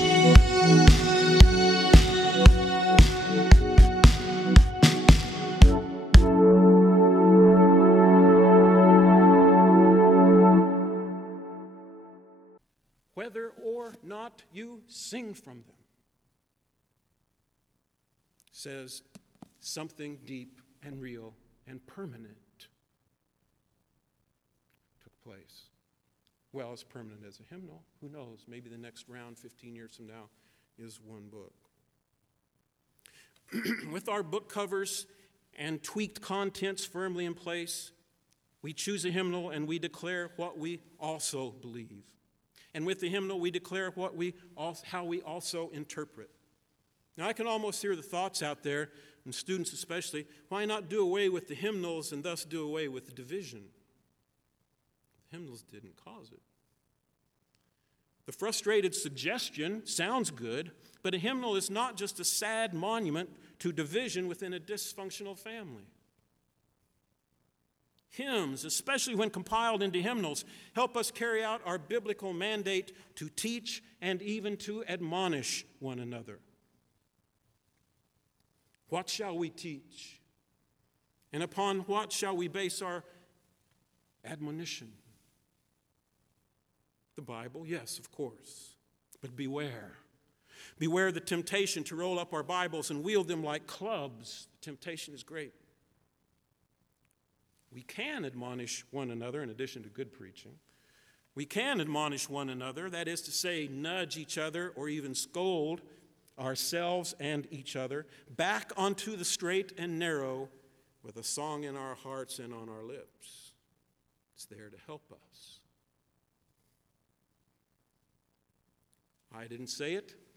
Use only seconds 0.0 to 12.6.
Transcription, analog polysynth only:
0.00 0.19 E3 medium
0.00 0.20 B3 medium
0.00 0.20 D#4 medium
0.00 0.20 G#4 medium
0.23 0.32 E3 medium
0.23 0.33 B3 medium
0.23 0.33 D#4 medium
0.23 0.33 B4 medium
0.60 1.37 E3 medium
0.60 1.37 B3 medium
0.60 1.38 D#4 medium
0.60 1.38 G#4 medium
2.33 2.82 F#3 medium
2.33 2.83 C#4 medium
2.33 2.83 E4 medium
2.33 2.83 B4 medium
2.86 2.95 F#3 medium
2.86 2.96 C#4 medium
2.86 2.96 E4 medium
2.86 2.96 A4 medium
3.24 3.48 F#3 medium
3.24 3.48 C#4 medium
3.24 3.48 E4 medium
3.24 3.48 A4 medium
3.52 4.41 G#4 medium
4.43 4.53 F#3 medium
4.43 4.53 B3 medium
4.43 4.54 D#4 medium
4.43 4.54 B4 medium
4.81 5.58 F#3 medium
4.81 5.58 B3 medium
4.81 5.59 D#4 medium
4.81 5.59 G#4 medium
5.60 5.76 F#3 medium
5.60 5.77 C#4 medium
5.60 5.77 E4 medium
5.60 5.78 A4 medium
6.12 10.58 F#3 medium
6.12 10.58 C#4 medium
6.12 10.59 E4 medium
6.12 10.59 A4 loud

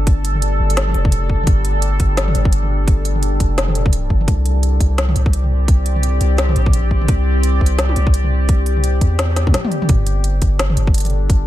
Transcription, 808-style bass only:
0.00 0.58 G1 loud
0.60 0.93 G1 medium
0.95 1.46 F1 loud
1.47 1.99 G1 loud
2.00 2.34 G1 loud
2.35 3.39 G1 loud
3.40 4.09 F1 medium
4.10 4.27 G1 loud
4.28 4.79 C2 loud
4.80 5.14 C2 loud
5.15 6.20 C2 loud
6.21 6.55 C2 loud
6.56 7.07 A#1 loud
7.09 7.60 C2 loud
7.61 7.95 C2 loud
7.96 9.01 C2 loud
9.01 9.54 E2 medium
9.89 10.41 G1 loud
10.42 10.76 G1 loud
10.77 11.47 G1 loud

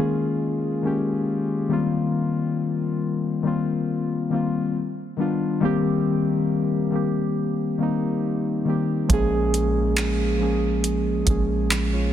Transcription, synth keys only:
0.00 0.82 D#3 loud
0.00 0.83 G#3 loud
0.00 0.84 A#3 medium
0.00 0.85 C#4 medium
0.00 1.72 F4 loud
0.00 0.73 G#4 medium
0.82 1.58 D#3 medium
0.82 1.58 G#3 medium
0.82 1.59 A#3 medium
0.82 1.59 C#4 medium
0.87 1.60 G4 medium
1.69 3.19 D#3 medium
1.69 3.20 G3 medium
1.69 3.20 A#3 medium
1.69 3.21 C4 medium
1.73 3.21 F4 medium
3.43 4.18 D#3 medium
3.43 4.19 G3 medium
3.43 4.19 A#3 medium
3.43 4.20 C4 medium
3.47 4.21 F4 medium
4.30 4.74 D#3 medium
4.30 4.75 G3 medium
4.30 4.75 A#3 medium
4.30 4.76 C4 medium
4.34 4.76 F4 medium
5.17 5.55 D#3 medium
5.17 5.55 G3 medium
5.17 5.56 B3 medium
5.17 5.56 D4 medium
5.21 5.57 F4 medium
5.60 6.73 D#3 loud
5.60 6.74 G3 loud
5.60 6.74 A#3 medium
5.60 6.75 C4 loud
5.65 6.75 G4 loud
6.91 7.66 D#3 medium
6.91 7.67 G3 medium
6.91 7.67 A#3 medium
6.91 7.68 C4 medium
6.95 7.69 G4 medium
7.78 8.53 D#3 medium
7.78 8.54 G3 medium
7.78 8.54 A#3 medium
7.78 8.55 C4 medium
7.82 8.55 D#4 medium
8.65 9.03 D#3 medium
8.65 9.03 G3 medium
8.65 9.04 A#3 medium
8.65 9.05 C4 medium
8.69 9.05 G4 medium
9.08 10.21 F3 loud
9.08 10.22 G#3 loud
9.08 10.22 A#3 medium
9.08 10.23 C#4 medium
9.13 10.23 G#4 loud
10.39 11.14 F3 medium
10.39 11.15 G#3 medium
10.39 11.15 A#3 medium
10.39 11.16 C#4 medium
10.43 11.16 G#4 medium
11.25 12.01 F3 medium
11.25 12.02 G#3 medium
11.25 12.02 A#3 medium
11.25 11.71 C#4 medium
11.30 11.72 G#4 medium
11.93 12.12 F4 medium
11.93 12.12 C#5 medium

